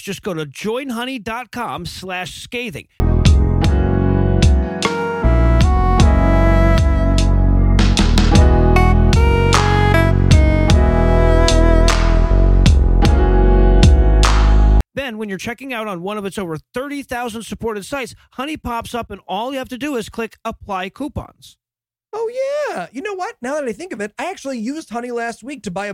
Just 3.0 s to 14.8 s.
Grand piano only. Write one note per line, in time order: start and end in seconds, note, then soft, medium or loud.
3.00 3.59 E3 medium
3.00 3.60 G#3 medium
3.00 3.61 B3 medium
3.00 3.62 D#4 medium
3.00 3.66 G4 medium
3.00 3.67 G#4 medium
3.61 5.94 E3 medium
3.61 5.95 G#3 medium
3.66 5.96 A#3 medium
3.66 5.97 C#4 medium
3.70 5.99 F#4 medium
5.97 8.30 E3 medium
5.97 8.31 G#3 medium
6.02 8.32 A#3 medium
6.02 8.33 C#4 medium
6.06 8.34 D#5 medium
8.31 10.64 E3 medium
8.31 8.41 G3 medium
8.36 10.66 B3 medium
8.36 10.68 D#5 medium
8.40 10.68 G#3 medium
8.40 10.69 F#4 medium
10.68 13.00 E3 medium
10.68 13.01 G#3 medium
10.72 13.02 B3 medium
10.72 13.03 D#5 medium
10.76 13.04 F#4 medium
13.02 14.81 E3 medium
13.02 14.81 G#3 medium
13.06 14.81 A#3 medium
13.06 14.81 C#4 medium
13.11 13.14 F4 medium
13.17 14.81 F#4 medium